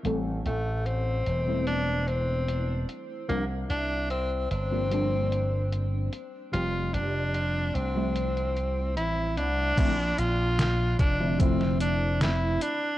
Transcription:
<<
  \new Staff \with { instrumentName = "Tenor saxophone" } { \time 4/4 \key bes \lydian \tempo 4 = 74 r8 a8 c'4 d'8 c'4 r8 | bes8 d'8 c'8 c'2 r8 | f'8 d'4 c'4. e'8 d'8~ | d'8 f'4 d'8 c'8 d'8 e'8 d'8 | }
  \new Staff \with { instrumentName = "FM electric piano" } { \time 4/4 \key bes \lydian <e g a c' a'>4.~ <e g a c' a'>16 <e g a c' e'>2~ <e g a c' e'>16 | <f g bes c' d'>16 r4. <f g bes c' d'>16 <f g bes c' d'>4. r8 | <f g a c' g'>4.~ <f g a c' g'>16 <f g a c' e'>2~ <f g a c' e'>16 | <d f a c' e'>16 r4. <d f a c' e'>16 <d f a c' e'>4. r8 | }
  \new Staff \with { instrumentName = "Slap bass" } { \clef bass \time 4/4 \key bes \lydian a,,8 a,,4 e,,2 r8 | c,8 c,4 g,,2 r8 | f,,8 f,,4 c,4. a,,8 c,8 | bes,,8 bes,,4 f,,2 r8 | }
  \new DrumStaff \with { instrumentName = "Drums" } \drummode { \time 4/4 hh8 hh8 hh8 hh8 hh8 hh8 hh8 hh8 | hh8 hh8 hh8 hh8 hh8 hh8 hh8 hh8 | hh8 hh8 hh8 hh8 hh16 hh16 hh8 hh8 hh8 | <cymc hh bd>8 hh8 <hh sn>8 <hh bd>8 <hh bd>16 sn16 hh8 <hh sn>8 hh8 | }
>>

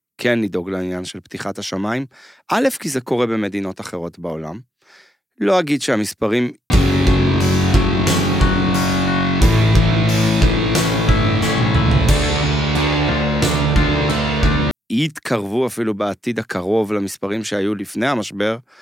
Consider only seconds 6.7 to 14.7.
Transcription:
<<
  \new Staff \with { instrumentName = "Clean electric guitar" } { \time 4/4 \key a \phrygian \tempo 4 = 90 fis8 a8 fis8 a8 cis'8 fis'8 cis'8 fis'8 | a,8 e8 e8 a8 cis'8 e'8 cis'8 e'8 | \key d \minor d8 d8 d'8 f'8 d'8 f'8 a8 d'8 | }
  \new Staff \with { instrumentName = "Distorted electric guitar" } { \clef bass \time 4/4 \key a \phrygian <fis, cis fis>4. <fis, cis fis>2~ <fis, cis fis>8 | <a, e a>4. <a, e a>2~ <a, e a>8 | \key d \minor <d a d'>8 <d a>8 <d a d'>8 <d a>8 <d a>8 <d a d'>8 <d a>8 <d a>8 | }
  \new Staff \with { instrumentName = "Picked electric bass" } { \clef bass \time 4/4 \key a \phrygian fis,,8 fis,,4 fis,,4 fis,,4. | a,,8 a,4 a,,4 g,,8 a,,8 cis,8 | \key d \minor d,4. d,4 d,4 d,8 | }
  \new DrumStaff \with { instrumentName = "Drums" } \drummode { \time 4/4 <hho bd>8 bd8 hho8 bd8 <hho sn>8 bd8 hho4 | <hho bd>8 bd8 hho8 bd8 <hho sn>8 bd8 sn16 tommh16 toml16 tomfh16 | <cymc bd>4 cymc4 <cymc sn>8 bd8 cymc8 bd8 | }
>>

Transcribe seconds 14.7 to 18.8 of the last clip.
יתקרבו אפילו בעתיד הקרוב למספרים שהיו לפני המשבר,